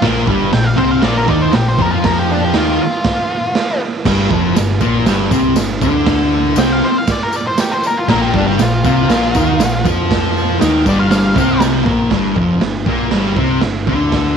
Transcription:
0.02 A#1 A#2 A#3, kick, snare, open hi-hat
0.26 G1 G2 G3, kick
0.52 A#1 A#2 G5, snare, open hi-hat
0.64 F5
0.76 C2 C3 C4 C5, kick
0.91 F5
1.02 A#1 A#2 A#3 D5, snare, open hi-hat
1.17 A#4
1.27 D#2 D#3 D#4 D5, kick
1.42 C5
1.53 A#1 A#2 G4, snare, open hi-hat
1.68 C5
1.79 F2 F3 F4 A#4, kick
1.91 F4
2.04 A#4, kick, snare, open hi-hat
2.19 G4
2.31 D4
2.45 G4
2.53 D#2 D#3 D#4, snare, open hi-hat
2.58 F4
2.83 F4
3.04 kick, snare, open hi-hat
3.55 snare, open hi-hat
4.05 G1 G2 G3, kick, snare, crash, tambourine
4.30 F1 F2 F3, kick
4.55 G1 G2, snare, open hi-hat, tambourine
4.80 A#1 A#2 A#3, kick, tambourine
5.06 G1 G2 G3, snare, open hi-hat, tambourine
5.31 C2 C3 C4, kick, tambourine
5.56 G1 G2, snare, open hi-hat, tambourine
5.81 D2 D3 D4, kick, tambourine
6.06 kick, snare, open hi-hat, tambourine
6.56 C2 C3 C4 G5, snare, open hi-hat, tambourine
6.72 F5
6.84 C5
6.98 F5
7.07 kick, snare, open hi-hat, tambourine
7.11 D5
7.23 A#4
7.33 D5, tambourine
7.47 C5
7.57 G4, snare, open hi-hat, tambourine
7.72 C5
7.84 A#4, tambourine
7.98 F4
8.08 A#1 A#2 A#3 A#4, kick, snare, open hi-hat, tambourine
8.22 G4
8.33 G1 G2 G3 D4, kick
8.48 G4
8.58 A#1 A#2, snare, open hi-hat, tambourine
8.62 F4
8.84 C2 C3 C4 F4, kick, tambourine
9.08 A#1 A#2 A#3, snare, open hi-hat, tambourine
9.35 D#2 D#3 D#4, kick, tambourine
9.59 A#1 A#2, snare, open hi-hat, tambourine
9.84 F2 F3 F4, kick, tambourine
10.11 kick, snare, open hi-hat, tambourine
10.38 tambourine
10.60 D#2 D#3 D#4, snare, open hi-hat, tambourine
10.86 G1 G2 G3 D5, kick, tambourine
11.00 F5
11.11 F5, snare, open hi-hat, tambourine
11.35 C2 C3 C4, kick, tambourine
11.60 snare, open hi-hat, tambourine
11.85 A#1 A#2 A#3, kick
12.11 G1 G2 G3, kick, snare, open hi-hat
12.35 F1 F2 F3, kick
12.61 G1 G2, snare, open hi-hat
12.86 A#1 A#2 A#3, kick
13.11 G1 G2 G3, snare, open hi-hat
13.36 C2 C3 C4, kick
13.61 G1 G2, snare, open hi-hat
13.87 D2 D3 D4, kick
14.12 kick, snare, open hi-hat

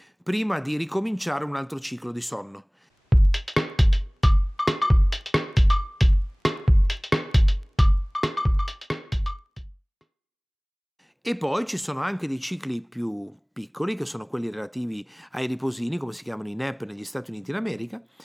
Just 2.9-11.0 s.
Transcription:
3.12 kick
3.34 closed hi-hat
3.48 closed hi-hat
3.56 cross-stick
3.79 kick, closed hi-hat
3.93 closed hi-hat
4.23 kick, closed hi-hat, claves
4.59 claves
4.68 cross-stick, closed hi-hat
4.82 claves
4.90 kick
5.12 closed hi-hat
5.26 closed hi-hat
5.34 cross-stick
5.57 kick, closed hi-hat
5.70 closed hi-hat, claves
6.01 kick, closed hi-hat
6.45 cross-stick, closed hi-hat
6.68 kick
6.90 closed hi-hat
7.04 closed hi-hat
7.12 cross-stick
7.34 kick, closed hi-hat
7.48 closed hi-hat
7.79 kick, closed hi-hat, claves
8.15 claves
8.23 cross-stick, closed hi-hat
8.37 claves
8.45 kick
8.59 claves
8.68 closed hi-hat
8.81 closed hi-hat
8.90 cross-stick
9.12 kick, closed hi-hat
9.26 closed hi-hat, claves
9.56 kick, closed hi-hat
10.01 cross-stick, closed hi-hat

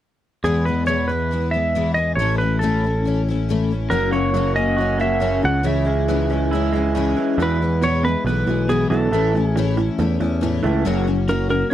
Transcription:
0.44 E2 B2 E3 G#3 B3 E4 G#4
0.65 E3 G#3 B3 E4 B4
0.86 E2 B2 E3 G#3 B3 E4 C#5
1.08 G#3 B3 E4 B4
1.12 E3
1.31 E3 G#3 B3 E4
1.51 G#3 B3 E4 E5
1.56 E3
1.75 E2 B2 E3 G#3 B3 E4
1.94 G#3 B3 E4 D#5
1.99 E3
2.15 A1 A2 E3 C#5
2.20 A3 C#4 E4
2.38 C#4 E4 B4
2.44 A3
2.59 A2 E3 A4
2.63 A3 C#4 E4
2.84 A3 C#4 E4
3.05 E3 A3 C#4 E4
3.29 A3 C#4 E4
3.49 A2 E3 A3 C#4 E4
3.71 A3 C#4 E4
3.90 F#1 F#2 C#3 F#3 A#3 C#4 F#4 A#4
4.13 F#3 A#3 C#4 F#4 C#5
4.34 F#2 C#3 F#3 A#3 C#4 F#4
4.56 F#3 A#3 C#4 F#4 D#5
4.77 F#3 A#3 F#4
4.81 C#4 F#4
4.98 A#3 C#4 F#4 E5
5.02 F#3 A#3
5.20 F#2 C#3 F#3 A#3 C#4 F#4
5.42 C#2 C#3 G#3 C#4 E4 F#5
5.63 C#3 E3 G#3 C#4 E4 E5
5.85 G#3 C#4 E4
6.08 C#3 E3 G#3 C#4 E4
6.30 G#3 C#4 E4
6.53 E3 G#3 C#4 E4
6.72 G#3 C#4 E4
6.77 G#3
6.95 C#3 E3 G#3 C#4 E4
7.17 E3 G#3 C#4 E4
7.38 E2 B2 E3 G#3 B3 E4
7.42 B4
7.60 E2 B2 G#3 B3 E4
7.64 E3
7.82 E2 B2 E3 G#3 B3 E4 C#5
8.03 E2 B2 B3 E4 B4
8.08 E3 G#3
8.25 B1 E2 B2 E3 G#3 B3 B4
8.29 E4
8.46 B1 E2 B2 E3 G#3 B3 E4
8.69 E2 B2 E3 G#3 B3 E4 G#4
8.90 B1 E2 B2 E3 G#3 B3 E4 A4
9.11 A1 A2 E3 A3 C#4
9.15 E4
9.34 A2 E3 A3 C#4 E4
9.46 G#4
9.57 A2 E3 A3 C#4 E4
9.77 A2 E3 A3 C#4 E4
9.99 E2 A2 E3 A3 C#4 E4
10.20 E2 A2 E3 A3 C#4 E4
10.41 A2 E3 A3 C#4 E4
10.63 C#2 A2 E3 C#4 E4
10.67 A3
10.85 F#1 F#2 C#3 F#3 A#3 C#4 F#4
11.07 F#2 C#3 F#3 A#3 C#4 F#4
11.28 F#2 C#3 F#3 A#3 C#4 F#4 A#4
11.49 F#2 C#3 F#3 A#3 C#4 F#4 A#4

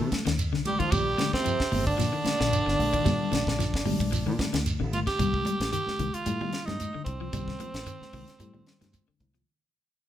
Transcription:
Already playing: A3 A4
0.00 C3 D#3
0.12 kick, snare, ride bell, high conga, shekere
0.26 D#2 D#3, snare, ride bell
0.38 ride bell, shekere
0.53 C2 D3, snare
0.65 A1 G3 G4, ride bell, high conga, shekere
0.79 D#3 F3 F4, kick, ride bell
0.91 A#1 F3 G3 G4, kick, ride bell, low conga, shekere
1.18 D3, snare, ride bell, high conga, shekere
1.33 C3 C4, kick, snare
1.45 F3, ride bell, shekere
1.60 kick, snare
1.72 G1, muted clean electric guitar stroke, open hi-hat, high conga, low conga, shekere
1.86 D3 D4, kick
1.98 A#2 F3, snare, ride bell, shekere
2.13 D#3
2.25 muted fingered electric bass stroke, snare, ride bell, high conga, shekere
2.40 A#1 A#2, snare
2.53 ride bell, shekere
2.66 G1 D3, snare
2.79 A#1, open hi-hat, high conga, shekere
2.93 D#3, kick, ride bell
3.05 A#2 G3, kick, snare, ride bell, low conga, shekere
3.32 A#1 D3, snare, ride bell, high conga
3.47 A#1, kick, snare
3.59 F3, snare, ride bell, shekere
3.74 G1, kick, snare
3.85 G3, open hi-hat, high conga, low conga, shekere
4.00 A#1, kick, ride bell
4.12 F3, ride bell, high conga, shekere
4.26 A#2 D#3
4.39 kick, snare, ride bell, high conga, shekere
4.53 D2 D#3, snare, ride bell
4.66 ride bell, shekere
4.80 A#1 D3
4.92 G1 F4, ride bell, high conga, shekere
5.07 G4, muted clean electric guitar stroke, kick, snare, ride bell
5.19 C2 G3, kick, closed hi-hat, low conga, shekere
5.33 kick, high conga
5.45 G3, closed hi-hat, high conga, shekere
5.60 A1, snare, closed hi-hat
5.72 D#3 G4, closed hi-hat, shekere
5.87 muted fingered electric bass stroke, snare, high conga
5.99 C2 D#3, kick, closed hi-hat, high conga, shekere
6.14 F4, muted fingered electric bass stroke, closed hi-hat
6.26 A2 G3, closed hi-hat, high conga, shekere
6.41 G3, low conga
6.53 snare, closed hi-hat, shekere
6.66 G2 D#4, snare, high conga
6.80 closed hi-hat, high conga, shekere
6.94 D3, muted fingered electric bass stroke
7.04 C2 C4, kick, closed hi-hat, shekere
7.21 F3
7.33 C2 G3, kick, closed hi-hat, low conga, shekere
7.48 kick, snare
7.60 F3, closed hi-hat, high conga, shekere
7.74 A1, snare, closed hi-hat
7.86 D#3, closed hi-hat, shekere
8.01 muted fingered electric bass stroke, snare, high conga
8.13 C2 D#3, kick, open hi-hat, high conga, shekere
8.28 snare, closed hi-hat
8.39 A2 G3, closed hi-hat, shekere
8.54 G3, low conga
8.66 snare, closed hi-hat, shekere
8.81 G2 D#3, snare, closed hi-hat, high conga
8.93 kick, closed hi-hat, high conga, shekere
9.08 D3, muted fingered electric bass stroke
9.19 C2, kick, closed hi-hat, high conga, shekere
9.34 F3, closed hi-hat, low conga

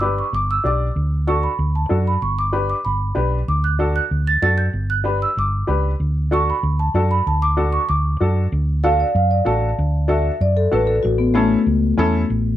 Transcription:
Already playing: G1
0.01 D4 G4 B4 D6
0.18 C#6
0.33 G1 D6
0.51 E6
0.64 B1 D4 G4 D5 D6
0.96 D2
1.27 D4 F#4 A4 C#6
1.43 B5
1.59 D2
1.75 A5
1.89 F#2 D4 F#4 A4
2.07 B5
2.22 G1 C#6
2.39 D6
2.52 D4 G4 B4
2.70 D6
2.85 G1 B5
3.15 B1 D4 G4 B4
3.48 D2 D6
3.64 F#6
3.79 D4 F#4 A4
3.96 F#6
4.11 D2
4.27 A6
4.42 F#2 D4 F#4 A4 A6
4.58 G6
4.73 G1
4.90 F#6
5.04 D4 G4 B4
5.22 E6
5.37 G1 D6
5.67 C#2 D4 G4 B4
6.00 D2
6.31 D4 F#4 A4 C#6
6.50 B5
6.63 D2
6.79 A5
6.94 F#2 D4 F#4 A4
7.11 B5
7.27 D2 A5
7.42 D6
7.57 D4 F#4 A4
7.72 C#6
7.89 D2 D6
8.20 F#2 D4 F#4 A4
8.52 D2
8.84 D4 F#4 A4 F5
9.00 D5
9.15 F#2 F5
9.31 D5
9.45 A1 D4 F#4 A4 A5
9.78 D2
10.08 D4 F#4 A4 E5
10.41 F#2 D5
10.57 A4
10.71 A1 D4 F#4 A4 B4
10.87 A4
11.03 A1 F#4
11.18 B3
11.34 A3 C#4 E4 A4
11.66 C#2
11.98 E2 C#4 E4 A4
12.30 A1

